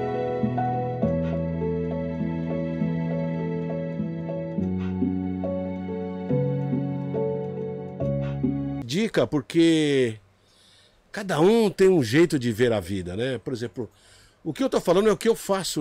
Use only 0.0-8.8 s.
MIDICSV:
0, 0, Header, 1, 3, 480
1, 0, Start_track
1, 0, Key_signature, 3, "minor"
1, 0, Tempo, 884956
1, 558, Time_signature, 4, 2, 24, 8
1, 2482, Tempo, 854701
1, 4865, End_track
2, 0, Start_track
2, 0, Title_t, "Felt piano"
2, 0, Program_c, 0, 0
2, 0, Control_c, 0, 64, 127
2, 0, Note_on_c, 0, 47, 54
2, 0, Note_on_c, 0, 68, 48
2, 0, Note_on_c, 0, 71, 57
2, 0, Note_on_c, 0, 76, 85
2, 0, Note_on_c, 0, 78, 88
2, 76, Note_off_c, 0, 71, 0
2, 76, Note_on_c, 0, 71, 49
2, 172, Note_off_c, 0, 68, 0
2, 231, Note_off_c, 0, 47, 0
2, 231, Note_on_c, 0, 47, 44
2, 298, Note_off_c, 0, 76, 0
2, 311, Note_off_c, 0, 78, 0
2, 311, Note_on_c, 0, 78, 65
2, 331, Note_off_c, 0, 71, 0
2, 397, Note_on_c, 0, 71, 44
2, 490, Note_off_c, 0, 47, 0
2, 537, Note_off_c, 0, 78, 0
2, 553, Note_on_c, 0, 73, 66
2, 556, Note_on_c, 0, 40, 52
2, 557, Note_off_c, 0, 71, 0
2, 567, Control_c, 0, 64, 0
2, 655, Control_c, 0, 64, 127
2, 712, Note_off_c, 0, 73, 0
2, 720, Note_on_c, 0, 73, 38
2, 873, Note_on_c, 0, 69, 47
2, 976, Note_off_c, 0, 73, 0
2, 1035, Note_on_c, 0, 73, 43
2, 1133, Note_off_c, 0, 69, 0
2, 1193, Note_on_c, 0, 52, 39
2, 1294, Note_off_c, 0, 73, 0
2, 1357, Note_on_c, 0, 73, 44
2, 1452, Note_off_c, 0, 52, 0
2, 1497, Note_off_c, 0, 40, 0
2, 1522, Note_on_c, 0, 52, 42
2, 1615, Note_off_c, 0, 73, 0
2, 1685, Note_on_c, 0, 73, 41
2, 1778, Note_off_c, 0, 52, 0
2, 1838, Note_on_c, 0, 69, 36
2, 1940, Note_off_c, 0, 73, 0
2, 2005, Note_on_c, 0, 73, 37
2, 2097, Note_off_c, 0, 69, 0
2, 2163, Note_on_c, 0, 52, 36
2, 2261, Note_off_c, 0, 73, 0
2, 2325, Note_on_c, 0, 73, 37
2, 2419, Note_off_c, 0, 52, 0
2, 2481, Note_on_c, 0, 42, 40
2, 2483, Note_off_c, 0, 73, 0
2, 2493, Control_c, 0, 64, 0
2, 2591, Control_c, 0, 64, 127
2, 2729, Note_on_c, 0, 61, 38
2, 2965, Note_on_c, 0, 73, 55
2, 3115, Note_off_c, 0, 61, 0
2, 3216, Note_on_c, 0, 69, 34
2, 3423, Note_off_c, 0, 73, 0
2, 3425, Note_off_c, 0, 42, 0
2, 3446, Note_on_c, 0, 71, 58
2, 3451, Note_on_c, 0, 49, 37
2, 3593, Note_off_c, 0, 69, 0
2, 3686, Note_on_c, 0, 61, 33
2, 3830, Note_off_c, 0, 49, 0
2, 3901, Note_off_c, 0, 71, 0
2, 3921, Note_on_c, 0, 69, 59
2, 3929, Note_on_c, 0, 73, 33
2, 4069, Note_off_c, 0, 61, 0
2, 4154, Note_off_c, 0, 69, 0
2, 4163, Note_on_c, 0, 69, 31
2, 4311, Note_off_c, 0, 73, 0
2, 4404, Note_off_c, 0, 69, 0
2, 4405, Note_on_c, 0, 73, 56
2, 4409, Note_on_c, 0, 37, 40
2, 4416, Control_c, 0, 64, 0
2, 4516, Control_c, 0, 64, 127
2, 4648, Note_on_c, 0, 61, 41
2, 4865, Note_off_c, 0, 37, 0
2, 4865, Note_off_c, 0, 61, 0
2, 4865, Note_off_c, 0, 73, 0
2, 4865, End_track
3, 0, Start_track
3, 0, Title_t, "String section"
3, 0, Program_c, 1, 48
3, 0, Note_on_c, 1, 66, 68
3, 0, Note_on_c, 1, 71, 70
3, 0, Note_on_c, 1, 76, 71
3, 555, Note_off_c, 1, 71, 0
3, 555, Note_off_c, 1, 76, 0
3, 556, Note_off_c, 1, 66, 0
3, 558, Note_on_c, 1, 64, 50
3, 560, Note_on_c, 1, 69, 52
3, 561, Note_on_c, 1, 76, 50
3, 2462, Note_off_c, 1, 76, 0
3, 2482, Note_off_c, 1, 64, 0
3, 2483, Note_off_c, 1, 69, 0
3, 2496, Note_on_c, 1, 61, 42
3, 2500, Note_on_c, 1, 69, 40
3, 2501, Note_on_c, 1, 78, 41
3, 4389, Note_off_c, 1, 61, 0
3, 4391, Note_off_c, 1, 69, 0
3, 4392, Note_off_c, 1, 78, 0
3, 4404, Note_on_c, 1, 61, 42
3, 4404, Note_on_c, 1, 78, 43
3, 4407, Note_on_c, 1, 68, 40
3, 4865, Note_off_c, 1, 61, 0
3, 4865, Note_off_c, 1, 68, 0
3, 4865, Note_off_c, 1, 78, 0
3, 4865, End_track
0, 0, End_of_file